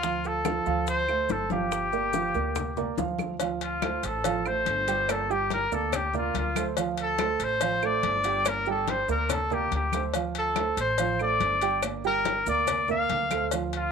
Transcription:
Already playing: D2 F4
0.03 F3 F4 F5, high bongo, maracas
0.24 A4, high bongo, high conga, maracas
0.45 F3 F4 F5, high bongo, high conga, claves, maracas
0.66 D2 F3 F4 F5, high bongo, high conga, maracas
0.87 C5, high bongo, high conga, maracas
1.07 A3 A4 C5, high conga, claves, maracas
1.29 G1 A4, high bongo, low bongo, high conga, maracas
1.50 F3 F4 G4 F5, high bongo, high conga, maracas
1.72 high bongo, claves, maracas
1.92 A#3 A#4 D5, high bongo, high conga, maracas
2.13 F3 F4 F5, high bongo, high conga, maracas
2.34 D2 A#3 A#4 D5, high bongo, high conga, maracas
2.55 high bongo, high conga, low conga, claves, maracas
2.77 A#3 A#4 D5, high conga, low conga, maracas
2.97 D2 F3 F4 F5, high bongo, low bongo, high conga, maracas
3.19 high bongo, high conga, claves, maracas
3.40 F3 F4 F5, cowbell, high conga, maracas
3.61 F4, cowbell, high conga, maracas
3.82 A3 A4 C5, cowbell, high conga, claves, maracas
4.03 A1 A4, cowbell, high conga, maracas
4.24 F3 F4 F5, cowbell, high conga, maracas
4.45 A3 A4 C5, high conga, claves, maracas
4.66 G1, cowbell, high conga, maracas
4.88 G3 G4 G5, cowbell, high conga, maracas
5.09 A#3 A4 A#4 D5, cowbell, high conga, claves, maracas
5.29 G3 G4 G5, high conga, maracas
5.50 A#4, cowbell, high conga, maracas
5.72 D2 A#3 A4 A#4 D5, high conga, maracas
5.92 G4, cowbell, high conga, low conga, claves, maracas
6.13 A#3 F4 A#4 D5, high conga, low conga, maracas
6.34 D2 F4, cowbell, high conga, maracas
6.56 A3 A4 C5, cowbell, high conga, claves, maracas
6.77 F3 F4 F5, cowbell, high conga, maracas
6.97 cowbell, high conga, maracas
7.02 A4
7.18 A3 A4 C5, cowbell, high conga, claves, maracas
7.40 A1 C5, cowbell, high conga, maracas
7.61 F3 F4 F5, cowbell, high conga, maracas
7.82 A3 A4 C5 D5, high conga, claves, maracas
8.03 G1, cowbell, high conga, maracas
8.24 G3 G4 G5, cowbell, maracas
8.45 A#3 A#4 D5, cowbell, high conga, claves, maracas
8.66 G3 G4 G5, high conga, maracas
8.70 A4
8.87 C5, cowbell, high conga, maracas
9.08 D2 A#3 A#4 D5, high conga, maracas
9.29 A4, cowbell, high conga, low conga, claves, maracas
9.50 A#3 G4 A#4 D5, high conga, low conga, maracas
9.71 D2 G4, cowbell, high conga, maracas
9.92 A3 A4 C5, cowbell, high conga, claves, maracas
10.14 F3 F4 F5, cowbell, high conga, maracas
10.35 A4, cowbell, high conga, maracas
10.56 A3 A4 C5, cowbell, high conga, claves, maracas
10.77 A1 C5, cowbell, high conga, maracas
10.98 F3 F4 F5, cowbell, high conga, maracas
11.19 A3 A4 C5 D5, high conga, claves, maracas
11.40 G1, cowbell, high conga, maracas
11.61 G3 G4 G5, cowbell, high conga, maracas
11.82 A#3 A#4 D5, cowbell, high conga, claves, maracas
12.04 G3 G4 A#4 G5, high conga, maracas
12.25 cowbell, high conga, maracas
12.46 D2 A#3 A#4 D5, high conga, maracas
12.67 cowbell, high conga, low conga, claves, maracas
12.88 A#3 A#4 D5 F5, high conga, low conga, maracas
13.09 D2, cowbell, high conga, maracas
13.31 A3 A4 C5, cowbell, high conga, claves, maracas
13.51 F3 F4 F5, cowbell, high conga, maracas
13.73 F4, cowbell, high conga, maracas

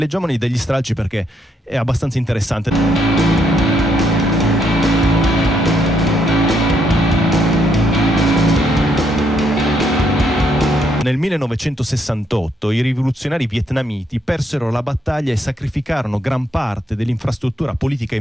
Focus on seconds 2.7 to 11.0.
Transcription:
Already playing: A2 E3 G3 C#4 E4
2.75 A1, ride
2.95 A1 A2 E3 G3 C#4 E4, ride
3.16 A1 A2 E3 G3 C#4 E4, snare, ride
3.38 D2, kick, ride
3.57 A1 A2 E3 G3 C#4 E4, kick, ride
3.79 A1, kick, ride
3.99 A1, snare, ride
4.20 A1, ride
4.31 snare
4.40 A1, ride
4.60 A1 A2 E3 G3 C#4 E4, ride
4.82 A1 A2 E3 G3 C#4 E4, snare, ride
5.03 A1, kick, ride
5.23 A1 A2 E3 G3 C#4 E4, kick, ride
5.45 A1, kick, ride
5.65 A1, snare, ride
5.77 snare
5.86 A1, ride
5.97 snare
6.06 A1, ride
6.27 A1 A2 E3 G3 C#4 E4, ride
6.48 A1 A2 E3 G3 C#4 E4, snare, ride
6.70 D2, kick, ride
6.89 A1 A2 E3 G3 C#4 E4, kick, ride
7.12 A1, kick, ride
7.32 A1, snare, ride
7.43 snare
7.53 A1, ride
7.74 A1, ride
7.93 A1 A2 E3 G3 C#4 E4, ride
8.14 A1 A2 E3 G3 C#4 E4, snare
8.25 snare
8.36 A1, snare
8.47 snare
8.55 D2 D3 A3 C4 F#4, kick, ride
8.77 D2, kick, ride
8.96 D2, snare, ride
9.17 D2, ride
9.36 D2, ride
9.57 D2 D3 A3 C4 F#4, ride
9.78 D2 D3 A3 C4 F#4, snare, ride
9.99 G2, kick, ride
10.17 D2 D3 A3 C4 F#4, kick, ride
10.40 D2, kick, ride
10.61 D2, snare, ride
10.72 snare
10.81 D2, ride

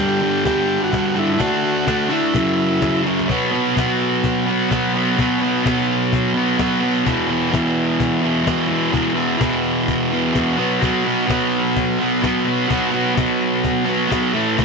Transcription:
Already playing: G2 G3 D4 G4
0.00 D3
0.22 G2 D3 G3, cajon slap
0.45 G2 D3 G3 G4, cajon bass, cajon slap
0.70 cajon slap
0.84 F#4
0.92 G2 D3 G3, cajon bass, cajon slap
1.15 G2 D3 G3 E4, cajon slap
1.33 E4
1.38 D3 A3 D4 F#4, cajon bass, cajon slap
1.64 cajon slap
1.87 D3 A3 D4, cajon bass, cajon slap
2.09 D3 A3 D4 E4, cajon slap
2.34 F#2 C#3 F#3, cajon bass, cajon slap
2.59 cajon slap
2.82 F#2 C#3 F#3, cajon bass, cajon slap
3.05 F#2 C#3 F#3, cajon slap
3.19 cajon slap
3.28 B2 F#3 B3, cajon bass
3.51 F#3 B3
3.55 cajon slap
3.75 B2 F#3 B3, cajon bass, cajon slap
4.01 cajon slap
4.24 cajon bass
4.46 B3, cajon slap
4.50 F#3
4.70 B2 F#3 B3, cajon bass, cajon slap
4.94 F#3 B3, cajon slap
5.17 B2 F#3 B3, cajon bass
5.41 F#3 B3, cajon slap
5.63 B2 F#3 B3, cajon bass, cajon slap
5.89 cajon slap
6.13 cajon bass
6.34 F#3 B3, cajon slap
6.58 B2 F#3 B3, cajon bass, cajon slap
6.81 F#3 B3, cajon slap
7.05 E2 B2 E3, cajon bass
7.28 B2 E3, cajon slap
7.51 E2 B2 E3, cajon bass, cajon slap
7.76 cajon slap
8.00 cajon bass
8.22 B2 E3, cajon slap
8.45 E2 B2 E3, cajon bass, cajon slap
8.68 B2 E3, cajon slap
8.91 E2 B2 E3, cajon bass
9.14 B2 E3, cajon slap
9.38 E2 B2 E3, cajon bass, cajon slap
9.65 cajon slap
9.88 cajon bass
10.11 B2 E3, cajon slap
10.33 E2 B2 E3, cajon bass, cajon slap
10.56 B2 F#3 B3, cajon slap
10.80 B2 F#3 B3, cajon bass
11.04 F#3 B3, cajon slap
11.27 B2 F#3 B3, cajon bass, cajon slap
11.53 cajon slap
11.77 cajon bass
11.99 F#3 B3, cajon slap
12.22 B2 F#3 B3, cajon bass, cajon slap
12.45 F#3 B3, cajon slap
12.68 B2 F#3 B3, cajon bass
12.91 F#3 B3, cajon slap
13.16 B2 F#3 B3, cajon bass, cajon slap
13.41 cajon slap
13.64 cajon bass
13.85 F#3 B3, cajon slap
14.09 B2 F#3 B3, cajon bass, cajon slap
14.34 A2 E3 A3, cajon slap
14.58 A2 E3 A3, cajon bass

